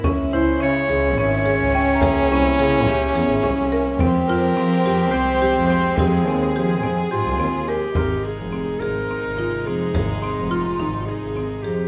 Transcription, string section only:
Already playing: E4
0.03 G#3 C#4
2.02 A#3
3.99 F3 G#3 G4
5.97 G#4
7.96 C3 G#3 D#4

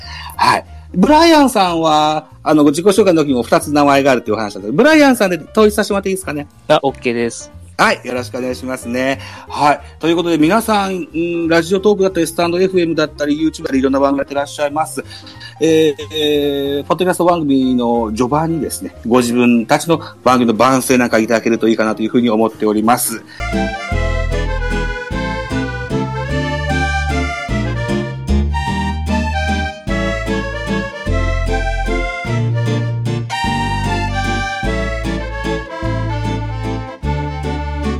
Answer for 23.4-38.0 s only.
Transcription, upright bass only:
Already playing: A1
23.92 E1
25.11 A1
25.50 B1
25.90 C2
26.29 D2
27.49 A#1
27.88 C2
28.29 D2
28.68 D#2
29.87 A1
31.06 F1
32.25 A#1
33.44 G1
34.63 A1
35.82 A1
37.03 D2

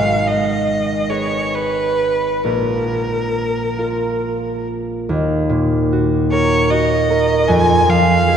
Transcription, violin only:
Already playing: F5
0.27 D#5
1.10 C#5
1.55 B4
2.44 A#4
6.32 C#5
6.71 D#5
7.48 G#5
7.90 F5

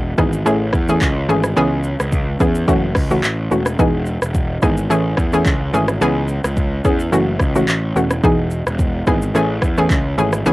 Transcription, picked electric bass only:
Already playing: E1
0.18 G#1
0.46 A1
0.73 E2
1.01 C#2
1.29 G#1
1.57 C#2
2.00 C#2
2.40 E2
2.68 F#1
2.95 C#2
3.24 A1
3.51 E1
3.79 E1
4.22 E1
4.63 G#1
4.90 A1
5.18 E2
5.46 C#2
5.74 G#1
6.01 C#2
6.45 C#2
6.85 E2
7.12 F#1
7.40 C#2
7.68 A1
7.96 E1
8.24 E1
8.67 E1
9.07 G#1
9.34 A1
9.62 E2
9.90 C#2
10.18 G#1
10.46 C#2

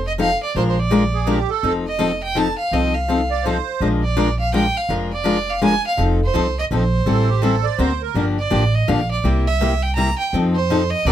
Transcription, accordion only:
1.14 G#4
1.28 G4
1.50 A4
3.31 D5
3.44 C5
7.06 A4
7.29 G4
7.42 A4
7.63 D5
7.78 C5
8.02 A#4

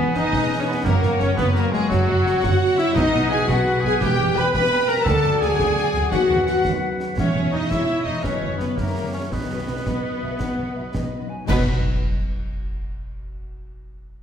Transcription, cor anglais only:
Already playing: B3
0.17 D#4
0.61 C#4
0.67 B3
0.85 A#3
1.20 C#4
1.37 B3
1.53 A#3
1.71 G#3
1.89 F#3
2.42 F#4
2.78 E4
2.94 D#4
3.30 G#4
3.47 F#4
3.81 G#4
4.01 G4
4.37 B4
4.53 B4
4.88 A#4
5.04 A4
5.41 G#4
6.11 F#4
6.47 F#4
7.17 C#4
7.53 D#4
7.70 E4
8.05 D#4
8.23 C#4
8.57 B3
8.75 A#3
9.13 C#4
9.33 B3
11.50 B4

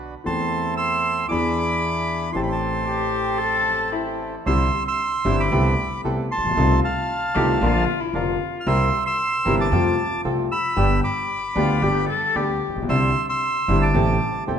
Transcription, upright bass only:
Already playing: B1
0.26 E2
1.31 E2
2.35 A1
4.46 C2
5.25 G1
5.52 C2
6.05 C2
6.37 A1
6.45 A#1
6.51 B1
6.57 C2
7.35 C2
7.61 A#1
8.13 F1
8.67 C2
9.46 G1
9.72 F2
10.25 C2
10.77 G1
11.56 D2
11.82 G1
12.35 D2
12.69 A1
12.76 A#1
12.82 B1
12.89 C2
13.68 G1
13.94 A1
14.48 E1

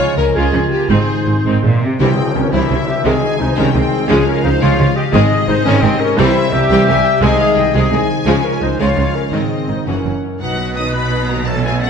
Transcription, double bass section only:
0.17 C#2
0.35 C#2
0.53 C#2
0.89 G#1
1.26 G#1
1.45 G#1
1.63 G#1
2.00 C2
2.35 C2
2.52 C2
2.70 C2
3.05 C2
3.40 C2
3.57 C2
3.75 C2
4.09 C#2
4.44 C#2
4.62 C#2
4.79 C#2
5.13 G#1
5.48 G#1
5.66 G#1
5.83 G#1
6.17 C2
6.52 C2
6.69 C2
6.87 C2
7.21 C2
7.57 C2
7.74 C2
7.92 C2
8.27 C#2
8.62 C#2
8.79 C#2
8.97 C#2
9.32 G#1
9.69 G#1
9.87 F#1
10.05 F#1
10.41 B1

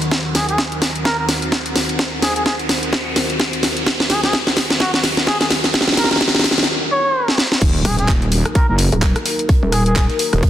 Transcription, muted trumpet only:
0.35 G#4
0.49 G#4
1.05 A#4
1.19 A#4
2.22 G#4
2.36 G#4
2.46 G#4
4.10 G#4
4.24 G#4
4.80 F#4
4.94 F#4
5.27 G#4
5.41 G#4
5.97 A#4
6.11 A#4
6.91 C#5
7.85 G#4
7.99 G#4
8.55 A#4
8.69 A#4
9.72 G#4
9.86 G#4
9.96 G#4

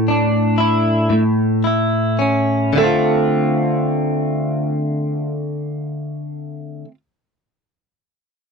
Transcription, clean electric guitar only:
Already playing: A2
0.08 D4
0.58 E4
1.10 A2
1.64 E4
2.19 C#4
2.73 D3
2.77 A3 C4
2.84 F4

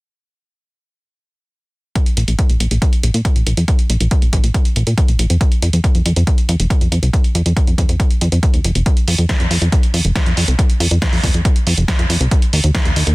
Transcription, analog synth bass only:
2.17 A#1
2.28 A#1
2.50 A#1
2.60 A#1
2.71 A#1
3.03 A#1
3.14 A#2
3.36 A#1
3.47 A#1
3.57 F2
3.90 A#1
4.00 A#1
4.22 A#1
4.33 A#1
4.43 A#1
4.76 A#1
4.87 A#2
5.08 A#1
5.19 A#1
5.30 F2
5.62 F2
5.73 F2
5.95 F2
6.06 F2
6.16 F2
6.49 F2
6.60 F1
6.81 F2
6.92 F2
7.03 C2
7.35 F2
7.46 F2
7.67 F2
7.78 F2
7.89 F2
8.21 F2
8.32 F2
8.54 D#2
8.64 F1
8.75 F1
9.08 F2
9.18 F2
9.40 F2
9.51 F2
9.61 F2
9.94 F2
10.05 F1
10.26 F2
10.37 F2
10.48 C2
10.80 F2
10.91 F2
11.13 F2
11.23 F2
11.34 F2
11.67 F2
11.77 F1
11.99 F2
12.10 F2
12.20 C2
12.53 D#2
12.64 D#2
12.85 D#2
12.96 D#2
13.07 D#2

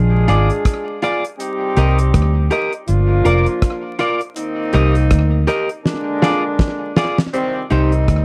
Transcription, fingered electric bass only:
Already playing: A#1
0.29 G#1
1.77 C2
2.14 D2
2.89 G1
3.26 F1
4.74 C2
5.12 D2
7.71 C2
8.08 D2

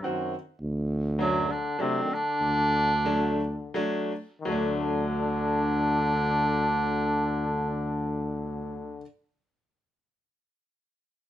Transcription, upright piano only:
0.03 D#3 C4 F#4
1.19 F#3 A3 D4
1.79 F#3 A3 D4
3.05 F#3 A3 D4
3.74 F#3 A3 D4
4.45 F#3 A3
4.52 D4

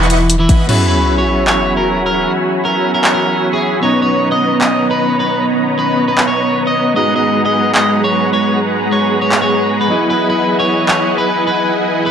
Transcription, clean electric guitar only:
0.00 E3 E4
0.40 E3 E4
0.69 B4
0.89 B4
1.18 C#5
1.47 C#5
1.77 A#4
2.06 A#4
2.65 A#4
2.94 A#4
3.14 A#4
3.53 G#4
3.83 C#5
4.02 C#5
4.32 D#5
4.61 D#5
4.91 B4
5.20 B4
5.79 B4
6.08 B4
6.28 C#5
6.67 D#5
6.96 D#5
7.16 D#5
7.45 D#5
7.75 D#5
8.04 C#5
8.33 C#5
8.92 C#5
9.22 C#5
9.42 C#5
9.81 B4
10.10 B4
10.30 B4
10.60 C#5
10.89 C#5
11.18 B4
11.47 B4
12.06 B4

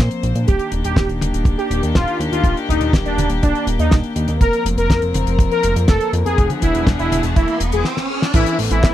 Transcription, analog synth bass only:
0.23 A#1
0.35 A#2
0.48 D#1
0.72 D#1
0.84 D#1
0.96 D#1
1.09 D#1
1.21 D#1
1.34 D#1
1.45 D#1
1.70 D#1
1.83 D#2
1.95 D#1
2.20 D#2
2.32 D#2
2.44 D#1
2.69 D#1
2.81 D#1
2.93 D#1
3.05 D#1
3.18 D#1
3.30 D#1
3.43 D#1
3.67 D#1
3.79 D#2
3.92 D#1
4.16 D#2
4.28 D#2
4.41 F1
4.65 F1
4.78 F1
4.90 F1
5.02 F1
5.14 F1
5.27 F1
5.39 F1
5.64 F1
5.76 F2
5.89 F1
6.13 F2
6.25 F2
6.38 E1
6.62 E1
6.75 E1
6.87 E1
6.99 E1
7.11 E1
7.23 E1
7.36 E1
7.60 E1
7.73 E1
8.34 A1
8.59 A1
8.71 A1
8.84 A1

